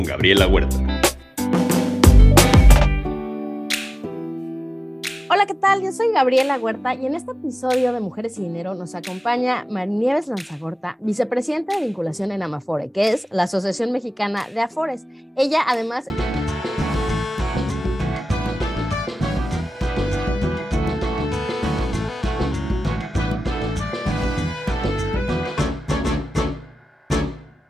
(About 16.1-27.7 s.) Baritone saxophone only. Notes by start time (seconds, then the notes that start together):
16.48 F#3
16.93 A3
17.09 A3
17.41 F#3
17.71 A3
21.31 B3
21.92 A3
22.08 B3
22.22 A3
22.52 F#3
25.57 A3
25.89 A3
26.05 A3
26.35 A3
27.11 A3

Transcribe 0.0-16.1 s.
Gabriela Huerta. Tal? Yo soy Gabriela Huerta y en este episodio de Mujeres y Dinero nos acompaña Marnieves Lanzagorta, vicepresidenta de vinculación en Amafore, que es la Asociación Mexicana de Afores. Ella además